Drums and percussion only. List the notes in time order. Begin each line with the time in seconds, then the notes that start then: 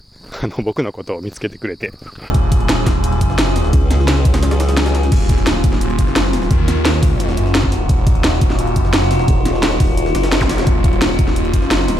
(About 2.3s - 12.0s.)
2.34 kick, closed hi-hat
2.52 kick, closed hi-hat
2.60 closed hi-hat
2.69 snare, closed hi-hat
2.86 kick, snare, closed hi-hat
3.04 closed hi-hat
3.12 closed hi-hat
3.21 kick, closed hi-hat
3.30 snare
3.38 snare, closed hi-hat
3.47 snare
3.56 snare, closed hi-hat, open hi-hat
3.65 snare
3.73 kick, closed hi-hat
3.91 snare, closed hi-hat
3.99 snare
4.08 snare, closed hi-hat
4.25 kick, closed hi-hat
4.34 snare, closed hi-hat
4.43 snare, closed hi-hat
4.51 snare, closed hi-hat
4.60 snare, closed hi-hat
4.69 snare, closed hi-hat
4.77 snare, closed hi-hat
4.86 snare, closed hi-hat
4.95 snare, open hi-hat
5.03 snare, closed hi-hat
5.12 kick, closed hi-hat, crash
5.29 kick, closed hi-hat
5.38 closed hi-hat
5.47 snare, closed hi-hat
5.64 kick, closed hi-hat
5.73 snare
5.81 closed hi-hat
5.90 closed hi-hat
5.99 kick, closed hi-hat
6.07 snare
6.16 snare, closed hi-hat
6.25 snare
6.33 snare, closed hi-hat, open hi-hat
6.42 snare
6.51 kick, closed hi-hat
6.68 snare, closed hi-hat
6.85 snare, closed hi-hat
7.03 kick, snare, closed hi-hat, open hi-hat
7.20 closed hi-hat
7.29 snare
7.37 closed hi-hat
7.46 snare
7.55 snare, closed hi-hat
7.63 kick, snare
7.72 snare, closed hi-hat, open hi-hat
7.89 kick, closed hi-hat
8.07 kick, closed hi-hat
8.15 closed hi-hat
8.24 snare, closed hi-hat
8.41 kick, closed hi-hat
8.50 snare
8.59 closed hi-hat
8.67 closed hi-hat
8.76 kick, closed hi-hat
8.85 snare
8.93 snare, closed hi-hat
9.02 snare
9.11 snare, closed hi-hat, open hi-hat
9.19 snare
9.28 kick, closed hi-hat
9.45 snare, closed hi-hat
9.54 snare
9.63 snare, closed hi-hat
9.80 kick, snare, closed hi-hat, open hi-hat
9.97 closed hi-hat
10.06 snare
10.15 snare, closed hi-hat
10.23 snare, closed hi-hat
10.32 snare, closed hi-hat
10.41 kick, snare, closed hi-hat
10.49 snare, closed hi-hat, open hi-hat
10.58 snare, closed hi-hat
10.67 kick, closed hi-hat
10.84 kick, closed hi-hat
10.93 closed hi-hat
11.02 snare, closed hi-hat
11.19 kick, closed hi-hat
11.28 snare
11.36 closed hi-hat
11.45 closed hi-hat
11.54 kick, closed hi-hat
11.62 snare
11.71 snare, closed hi-hat
11.80 snare
11.88 snare, closed hi-hat, open hi-hat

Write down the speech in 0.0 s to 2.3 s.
あの、僕のことを見つけてくれて、